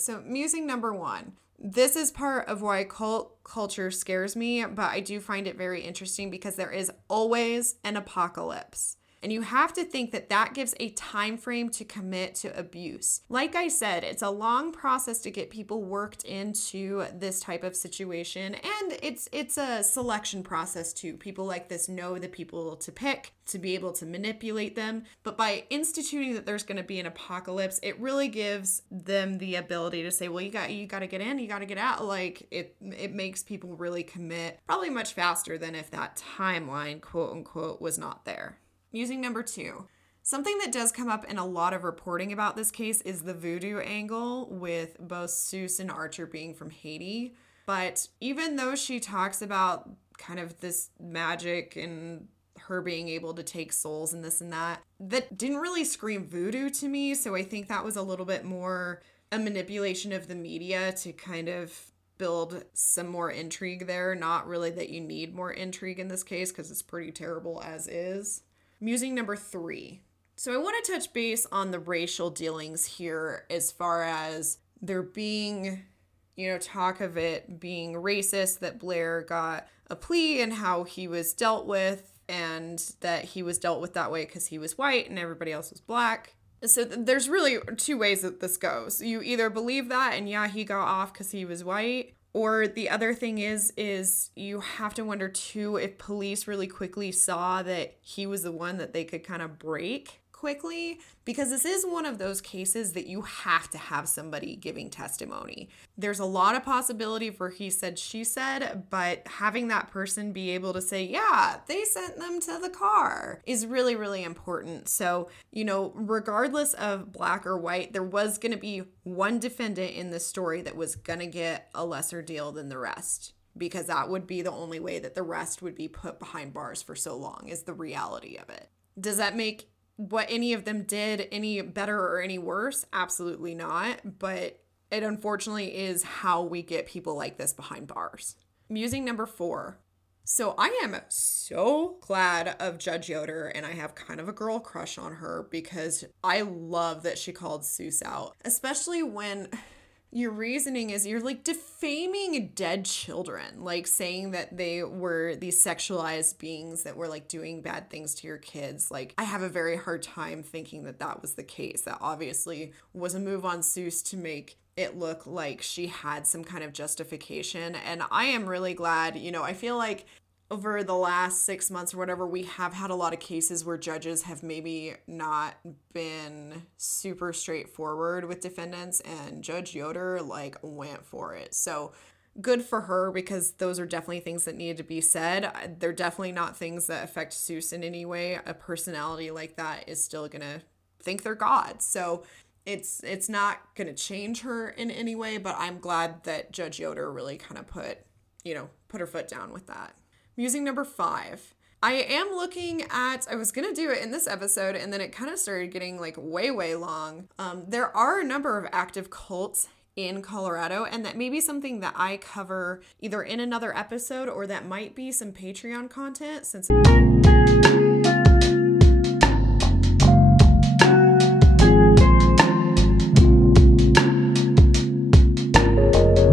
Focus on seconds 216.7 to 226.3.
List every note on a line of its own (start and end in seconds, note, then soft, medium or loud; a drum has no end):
216.70 216.83 A#1 medium
216.70 216.81 F3 medium
216.70 216.81 G#3 medium
216.70 216.83 C4 medium
216.70 216.87 C#4 medium
216.70 216.84 D#4 medium
216.70 216.84 G#4 medium
216.81 219.95 C#3 medium
216.81 219.96 G#3 medium
216.81 closed hi-hat medium
216.85 217.61 A#1 loud
216.85 219.97 A#3 medium
216.85 219.98 C4 medium
216.85 216.97 A#4 loud
216.85 kick loud
216.89 219.99 F4 medium
217.24 218.07 G#4 loud
217.24 kick loud
217.24 closed hi-hat medium
217.47 closed hi-hat soft
217.63 cross-stick loud
217.63 closed hi-hat medium
218.04 219.19 F4 medium
218.04 closed hi-hat medium
218.25 kick medium
218.25 closed hi-hat soft
218.41 closed hi-hat medium
218.81 kick loud
218.81 closed hi-hat medium
219.04 closed hi-hat soft
219.21 219.58 G#1 medium
219.21 cross-stick loud
219.21 closed hi-hat medium
219.60 219.98 F1 medium
219.60 closed hi-hat medium
219.83 closed hi-hat soft
219.99 220.37 F#1 loud
219.99 221.55 C#3 medium
219.99 221.56 F#3 medium
219.99 closed hi-hat medium
220.03 221.57 G#3 medium
220.03 221.58 A#3 medium
220.08 221.59 F5 medium
220.39 220.61 F1 medium
220.39 kick loud
220.39 closed hi-hat medium
220.63 closed hi-hat soft
220.79 cross-stick loud
220.79 closed hi-hat medium
220.84 221.63 F#4 medium
221.20 closed hi-hat medium
221.41 kick medium
221.41 closed hi-hat soft
221.55 223.12 D#3 medium
221.55 223.13 F3 medium
221.55 closed hi-hat medium
221.59 221.95 G#1 loud
221.59 223.14 G#3 medium
221.59 223.15 C4 medium
221.59 222.00 G#4 loud
221.64 223.16 F4 medium
221.97 222.34 A#1 medium
221.97 222.75 C5 loud
221.97 kick medium
221.97 closed hi-hat medium
222.20 closed hi-hat soft
222.38 cross-stick loud
222.38 closed hi-hat medium
222.77 222.98 G#1 medium
222.77 closed hi-hat medium
223.00 closed hi-hat soft
223.13 225.87 C#3 medium
223.13 225.88 G#3 medium
223.13 closed hi-hat medium
223.17 223.92 A#1 medium
223.17 225.89 A#3 medium
223.17 225.90 C4 medium
223.17 225.52 F4 medium
223.17 kick loud
223.56 kick loud
223.56 closed hi-hat medium
223.79 closed hi-hat soft
223.95 cross-stick loud
223.95 closed hi-hat medium
224.36 closed hi-hat medium
224.57 kick medium
224.57 closed hi-hat soft
224.74 closed hi-hat medium
225.13 kick medium
225.13 closed hi-hat medium
225.37 closed hi-hat soft
225.54 225.90 G#1 medium
225.54 225.76 F4 soft
225.54 225.75 A#4 medium
225.54 cross-stick loud
225.54 closed hi-hat medium
225.77 225.93 G#4 medium
225.77 225.93 C#5 medium
225.93 226.30 F1 medium
225.93 226.15 A#4 medium
225.93 226.15 D#5 medium
225.93 closed hi-hat medium
226.16 226.33 G#4 medium
226.16 226.33 C#5 medium
226.16 closed hi-hat soft
226.28 226.33 C#3 medium